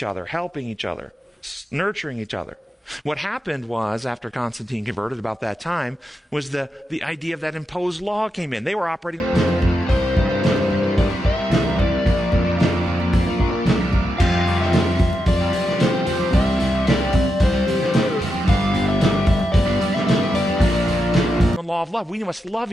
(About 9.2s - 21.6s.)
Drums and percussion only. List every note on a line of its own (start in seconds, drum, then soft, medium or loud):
9.35 snare loud
9.35 open hi-hat soft
9.49 high conga medium
9.62 kick medium
9.62 low conga medium
9.89 kick medium
9.89 open hi-hat soft
10.17 kick medium
10.17 high conga medium
10.17 low conga medium
10.44 snare loud
10.44 open hi-hat soft
10.56 high conga medium
10.70 low conga medium
10.98 kick loud
10.98 open hi-hat soft
11.11 high conga medium
11.25 kick medium
11.52 snare loud
11.52 open hi-hat soft
11.65 high conga medium
11.79 kick medium
11.79 low conga medium
12.05 kick medium
12.05 open hi-hat soft
12.05 low conga medium
12.32 kick medium
12.32 high conga medium
12.32 low conga medium
12.60 snare loud
12.60 open hi-hat soft
12.73 high conga medium
12.86 low conga medium
13.00 high conga medium
13.13 kick loud
13.13 open hi-hat medium
13.27 high conga medium
13.40 kick medium
13.66 snare loud
13.66 open hi-hat medium
13.80 high conga medium
13.93 kick medium
13.93 low conga medium
14.20 kick loud
14.20 crash medium
14.46 open hi-hat soft
14.46 low conga medium
14.62 snare soft
14.73 snare loud
14.73 open hi-hat medium
14.99 kick medium
14.99 open hi-hat soft
14.99 high conga medium
14.99 low conga medium
15.13 high conga medium
15.26 kick loud
15.26 open hi-hat medium
15.26 high conga medium
15.53 open hi-hat medium
15.53 high conga medium
15.69 snare soft
15.80 snare loud
15.80 open hi-hat medium
16.07 open hi-hat medium
16.07 low conga medium
16.20 high conga medium
16.33 kick loud
16.33 open hi-hat medium
16.60 open hi-hat soft
16.60 low conga medium
16.87 snare loud
16.87 open hi-hat medium
17.13 kick medium
17.13 open hi-hat medium
17.13 high conga medium
17.13 low conga medium
17.28 high conga medium
17.40 kick loud
17.40 open hi-hat medium
17.40 high conga medium
17.68 open hi-hat medium
17.68 high conga medium
17.82 snare soft
17.94 snare loud
17.94 open hi-hat medium
18.21 open hi-hat medium
18.21 low conga medium
18.34 high conga medium
18.48 kick medium
18.48 open hi-hat medium
18.75 open hi-hat soft
18.75 low conga medium
19.01 snare loud
19.01 open hi-hat medium
19.27 kick medium
19.27 open hi-hat soft
19.27 high conga medium
19.27 low conga medium
19.39 high conga medium
19.53 kick loud
19.53 open hi-hat medium
19.53 high conga medium
19.80 open hi-hat medium
19.80 high conga medium
19.96 snare soft
20.09 snare loud
20.09 open hi-hat medium
20.34 open hi-hat soft
20.34 low conga medium
20.47 high conga medium
20.60 kick loud
20.60 open hi-hat medium
20.87 open hi-hat soft
20.87 low conga medium
21.14 snare loud
21.14 open hi-hat medium
21.40 kick medium
21.40 open hi-hat medium
21.40 high conga medium
21.40 low conga medium
21.53 high conga medium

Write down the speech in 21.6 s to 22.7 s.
on law of love. We must love